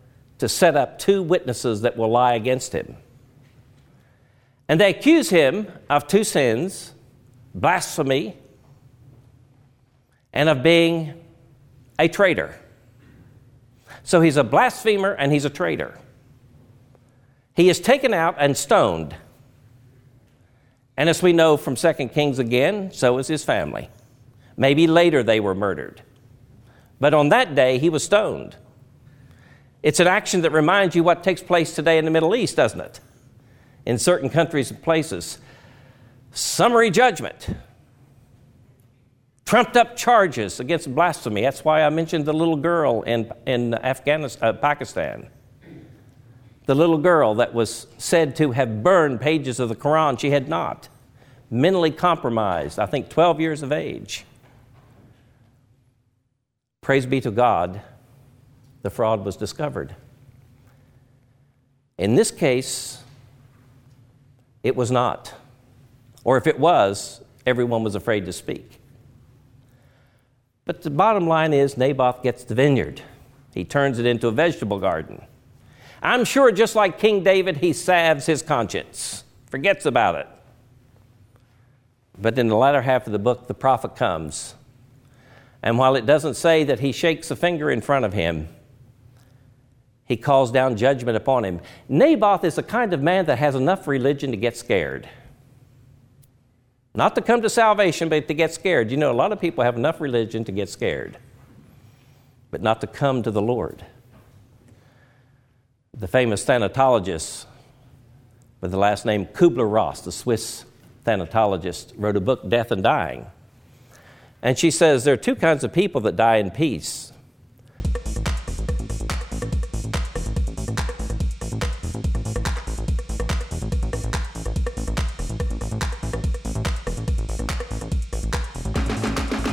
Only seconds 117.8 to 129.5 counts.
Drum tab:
RD |x-----------x-----------x-----------x-----------|x-----------x-----------x-----------x-----------|x-----------x-----------x-----------x-----------|x-----------x-----------x-----------x-----------|
HH |x--x--o--x--x--x--o--x--x--x--o--x--x--x--o--x--|x--x--o--x--x--x--o--x--x--x--o--x--x--x--o--x--|x--x--o--x--x--x--o--x--x--x--o--x--x--x--o--x--|x--x--o--x--x--x--o--x--x--x--o--x--x--x--o--x--|
CP |------------x-----------------------x-----------|------------x-----------------------x-----------|------------x-----------------------x--x--------|------------x-----------------------x-----------|
SD |---r-----r--------r-----r-----r--------r-----r--|---r--------r-----r-----r--------r-----r-----r--|------r-----r--------------r-----r-----r--------|---r-----r-----r--------r-----r-----r--------r--|
BD |o-----------o-----------o-----------o-----------|o-----------o-----------o-----------o-----------|o-----------o-----------o-----------o-----------|o-----------o-----------o-----------o-----------|

RD |x-----------x-----------x-----------x-----------|x-----------x-----------x-----------x-----------|x-----------x-----------x-----------x-----------|
HH |x--x--o--x--x--x--o--x--x--x--o--x--x--x--o--x--|x--x--o--x--x--x--o--x--x--x--o--x--x--x--o--x--|x--x--o--x--x--x--o--x--x--x--o--x--x--x--o--x--|
CP |------------x-----------------------x-----------|------------x-----------------------x-----------|------------x-----------------------x-----------|
SD |---r-----r--------r-----r-----r--------r-----r--|---r--------r-----r-----r--------r-----r-----r--|------r-----r-----------o---o---o---o---o---o---|
BD |o-----------o-----------o-----------o-----------|o-----------o-----------o-----------o-----------|o-----------o-----------o-----------o-----------|